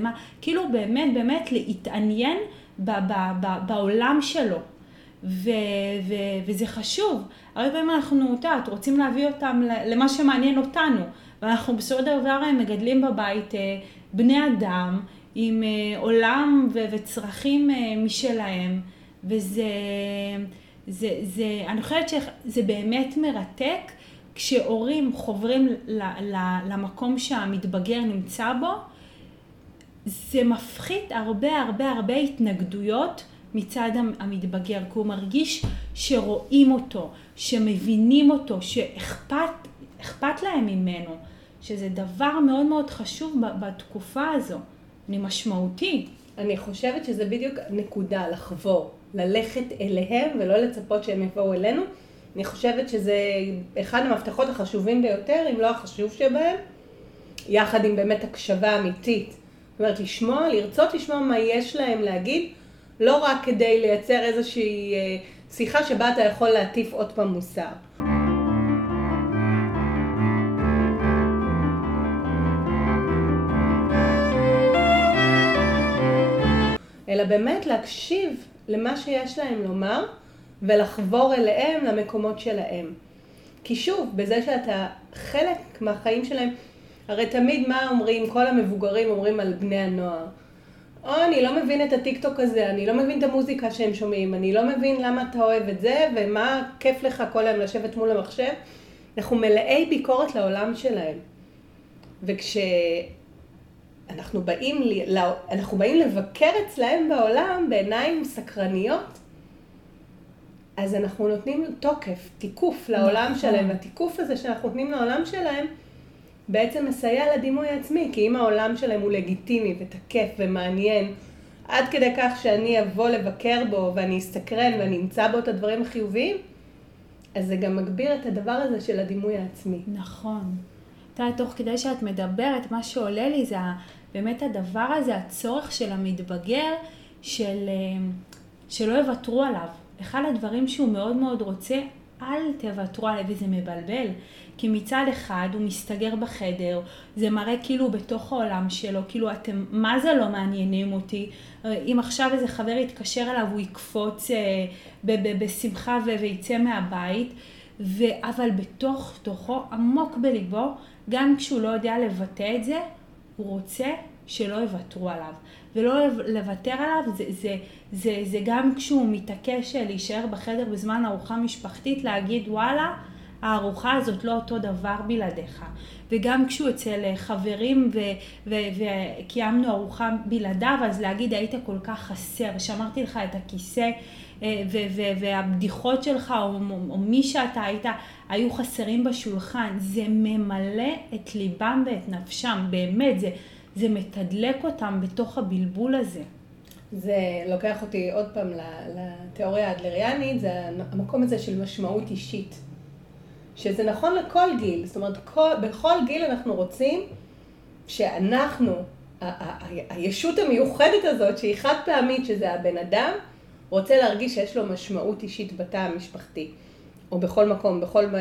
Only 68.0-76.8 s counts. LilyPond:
<<
  \new Staff \with { instrumentName = "Violin" } { \time 7/4 \key d \minor \tempo 4 = 144 r1. r4 | r1. r4 | d''4 c''4 f''4 e''4 d''4 c''4 a'4 | }
  \new Staff \with { instrumentName = "Harp" } { \time 7/4 \key d \minor d'8 f'8 e'8 d'8 f'8 e'8 g'8 f'8 e'8 d'8 f'8 e'8 a'8 f'8 | g'8 e'8 c'8 d'8 e'8 c'8 c'8 e'8 f'8 g'8 e'8 d'8 c'8 e'8 | c'8 e'8 d'8 c'8 f'8 e'8 g'8 f'8 e'8 d'8 f'8 e'8 a'8 f'8 | }
  \new Staff \with { instrumentName = "Cello" } { \clef bass \time 7/4 \key d \minor d,8 r8 a,4 d,4 a,4 d,4 a,8 r8 d,4 | d,8 r8 e,4 d,4 e,4 d,4 e,8 r8 d,4 | d,8 r8 c4 d,4 c4 d,4 c8 r8 d,4 | }
>>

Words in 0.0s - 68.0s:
מה, כאילו באמת באמת להתעניין ב, ב, ב, בעולם שלו. ו, ו, וזה חשוב. הרבה פעמים אנחנו, את יודעת, רוצים להביא אותם למה שמעניין אותנו. ואנחנו בסופו של דבר מגדלים בבית אה, בני אדם עם אה, עולם וצרכים אה, משלהם, וזה, זה, זה, אני חושבת שזה באמת מרתק כשהורים חוברים ל, ל, למקום שהמתבגר נמצא בו, זה מפחית הרבה הרבה הרבה התנגדויות מצד המתבגר, כי הוא מרגיש שרואים אותו, שמבינים אותו, שאכפת להם ממנו, שזה דבר מאוד מאוד חשוב בתקופה הזו. אני משמעותי. אני חושבת שזה בדיוק נקודה, לחבור. ללכת אליהם ולא לצפות שהם יבואו אלינו. אני חושבת שזה אחד המפתחות החשובים ביותר, אם לא החשוב שבהם, יחד עם באמת הקשבה אמיתית. זאת אומרת, לשמוע, לרצות לשמוע מה יש להם להגיד, לא רק כדי לייצר איזושהי אה, שיחה שבה אתה יכול להטיף עוד פעם מוסר,